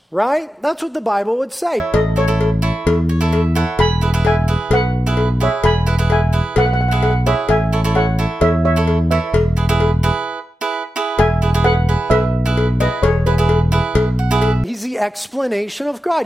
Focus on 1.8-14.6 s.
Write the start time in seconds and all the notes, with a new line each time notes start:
Already playing: E4 A4 C#5 E5
1.94 A1 A4 D#5, cowbell
2.16 E4 A4 C#5
2.28 E4 A4 C#5
2.41 cowbell
2.62 E4 A4 C#5
2.86 E2, cowbell
3.09 C#5
3.21 E4 A4 C#5
3.32 E5, cowbell
3.55 E4 A4 C#5 F#5
3.79 E1 G#5 B5, cowbell
4.01 E4 G#4 B4
4.14 E4 G#4 B4
4.25 E5 G#5, cowbell
4.48 E4 G#4 B4
4.70 B1 B4 F#5, cowbell
5.06 E4 G#4 B4
5.17 cowbell
5.40 E4 G#4 B4 C#5 E5
5.64 E1 G#5 B5, cowbell
5.86 E4 G#4 B4
5.98 E4 G#4 B4
6.10 E5 G#5, cowbell
6.33 E4 G#4 B4
6.56 B1 B4 F#5, cowbell
6.66 F#5
6.73 F#5
6.81 F#5
6.88 E4 B4 F#5
6.92 G#4 F#5
7.03 F#5, cowbell
7.10 F#5
7.26 E4 G#4 B4 C#5 E5
7.49 A1 E5 G#5, cowbell
7.73 E4 A4 C#5
7.84 E4 A4 C#5
7.95 C#5 F#5, cowbell
8.19 E4 A4 C#5
8.41 E2 C#5 E5, cowbell
8.65 C#5 E5
8.76 E4 A4 C#5
8.87 cowbell
9.11 E4 A4 B4 C#5 E5
9.33 E1, cowbell
9.57 E4 G#4 B4
9.69 E4 G#4 B4
9.80 cowbell
10.03 E4 G#4 B4
10.61 E4 G#4 B4
10.96 E4 G#4 B4
11.19 E1 E5 G#5, cowbell
11.42 E4 G#4 B4
11.54 E4 G#4 B4
11.64 B4 F#5, cowbell
11.89 E4 G#4 B4
12.10 B1 B4 E5, cowbell
12.45 E4 G#4 B4
12.57 cowbell
12.80 E4 G#4 B4 D#5
13.03 E1 G#4 C#5, cowbell
13.26 E4 G#4 B4
13.38 E4 G#4 B4
13.49 cowbell
13.72 E4 G#4 B4
13.95 B1, cowbell
14.19 F#5
14.31 E4 G#4 B4
14.42 E5, cowbell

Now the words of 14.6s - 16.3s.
He's the explanation of God.